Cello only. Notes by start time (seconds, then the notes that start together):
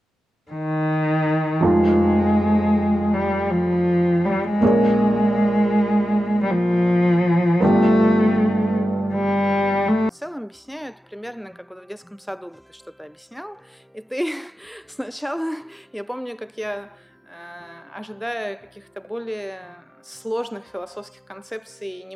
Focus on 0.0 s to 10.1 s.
0.52 D#3
1.63 G#3
3.13 G3
3.50 F3
4.25 G3
4.44 G#3
6.43 G3
6.50 F3
7.63 A3
9.14 G3
9.89 A3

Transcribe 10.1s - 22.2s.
целом объясняют примерно как вот в детском саду бы ты что-то объяснял, и ты сначала, я помню, как я ожидая каких-то более сложных философских концепций, не